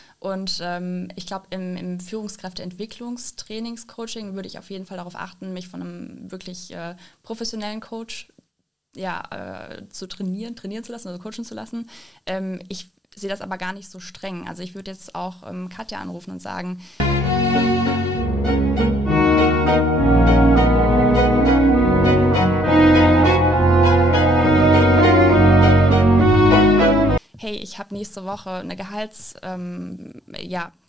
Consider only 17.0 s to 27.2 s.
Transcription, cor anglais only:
19.06 19.63 F#4 medium
19.66 19.80 D#4 medium
19.97 20.58 C#4 medium
20.57 21.45 B3 medium
21.46 21.59 C#4 medium
21.74 22.34 B3 medium
22.33 22.63 F#3 medium
22.63 23.25 D#4 medium
23.24 23.56 F#4 medium
23.54 24.15 F4 medium
24.14 25.02 D#4 medium
25.03 25.16 F4 medium
25.32 25.89 D#4 medium
25.90 26.20 A#3 medium
26.21 26.81 F#4 loud
26.79 27.11 E4 medium
27.09 27.18 D#4 medium

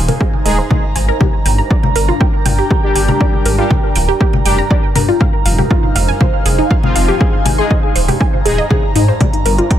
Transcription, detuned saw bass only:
0.00 0.11 D#1 loud
0.46 0.61 D#1 medium
0.96 1.11 G#1 loud
1.46 1.61 G1 medium
1.95 2.11 G1 medium
2.45 2.61 G1 medium
2.96 3.11 G1 medium
3.46 3.61 G#1 medium
3.96 4.11 D1 medium
4.46 4.61 F1 medium
4.96 5.11 G2 medium
5.46 5.61 F1 loud
5.96 6.11 F1 medium
6.46 6.61 F1 medium
6.96 7.11 F1 medium
7.46 7.61 G#1 medium
7.96 8.11 D#1 loud
8.46 8.61 D#1 medium
8.96 9.11 G#2 medium
9.46 9.61 G1 loud

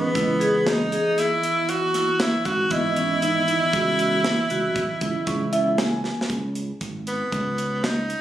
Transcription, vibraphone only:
0.15 0.30 E4 medium
0.40 0.70 G#4 medium
0.92 1.22 G#4 medium
1.43 1.73 E4 medium
1.95 2.25 E4 medium
2.46 2.61 F#4 medium
2.72 2.86 E4 medium
2.97 3.12 C#4 medium
3.22 3.38 D#4 medium
3.48 3.63 E4 medium
3.74 3.89 F#4 medium
3.99 4.14 F#4 medium
4.25 4.40 E4 medium
4.51 4.81 F#4 medium
5.02 5.17 E4 medium
5.27 5.42 C#4 medium
5.53 5.83 E4 medium

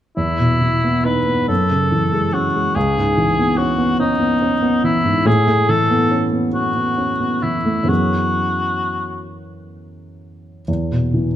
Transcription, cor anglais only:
0.17 1.07 E4 medium
1.05 1.48 B4 medium
1.48 2.35 A4 medium
2.33 2.77 F#4 medium
2.75 3.59 G#4 medium
3.57 3.99 F#4 medium
4.00 4.82 D#4 medium
4.84 5.28 E4 medium
5.27 5.71 G#4 medium
5.69 6.27 A4 medium
6.55 7.44 F#4 medium
7.43 7.90 E4 soft
7.89 9.28 F#4 medium

